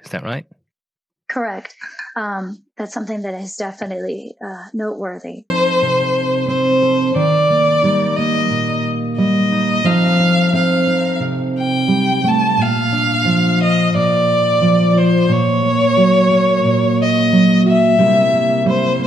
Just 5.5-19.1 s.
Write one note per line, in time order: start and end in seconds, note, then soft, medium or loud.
5.50 7.15 F3 soft
5.50 6.47 C4 soft
5.50 7.84 D#4 soft
5.50 6.81 A4 soft
5.50 6.49 C5 medium
5.82 7.15 C3 soft
6.48 7.11 C4 soft
6.48 7.12 C5 medium
6.82 7.11 A4 soft
7.15 9.81 D#3 soft
7.15 8.12 D5 medium
7.50 8.16 A#3 soft
7.83 9.17 G3 soft
7.83 9.51 D#4 soft
8.12 8.18 D5 soft
8.17 9.85 A#3 soft
8.17 8.84 D#5 medium
8.50 9.81 A#2 soft
9.18 9.81 G3 soft
9.18 9.88 D#5 medium
9.52 9.81 D#4 soft
9.84 11.88 F3 medium
9.84 10.52 C4 soft
9.84 10.18 D#4 soft
9.84 10.54 A4 soft
9.84 10.53 F5 medium
10.19 10.86 D#4 soft
10.53 12.54 C4 soft
10.53 12.54 A4 soft
10.53 11.18 F5 medium
10.87 12.54 D#4 soft
11.20 12.57 C3 soft
11.59 12.30 G5 medium
11.88 12.23 G3 soft
12.24 12.58 A3 soft
12.28 12.64 A5 medium
12.58 13.94 A#2 soft
12.62 13.62 F5 medium
12.92 13.60 D4 soft
13.25 14.60 F3 soft
13.25 14.95 F4 soft
13.63 13.93 D#5 medium
13.95 15.26 A#2 soft
13.95 14.91 D5 medium
14.62 15.29 F3 soft
14.91 15.00 D5 soft
14.96 15.26 F4 soft
14.96 15.33 C5 medium
15.29 16.63 A#2 medium
15.29 16.99 C#5 medium
15.63 16.30 A#3 soft
15.97 17.31 F#3 soft
15.97 17.64 F#4 soft
16.30 17.99 A#3 soft
16.64 17.94 A#2 soft
17.02 17.62 D#5 medium
17.32 17.94 F#3 soft
17.66 17.95 F#4 soft
17.66 18.63 E5 medium
17.98 19.06 C3 medium
17.98 18.64 G3 soft
17.98 18.32 A#3 soft
17.98 18.65 E4 soft
17.98 19.06 A#4 soft
18.33 18.98 A#3 soft
18.65 19.06 G3 soft
18.65 19.06 E4 soft
18.65 18.98 C5 medium
18.99 19.06 A#3 soft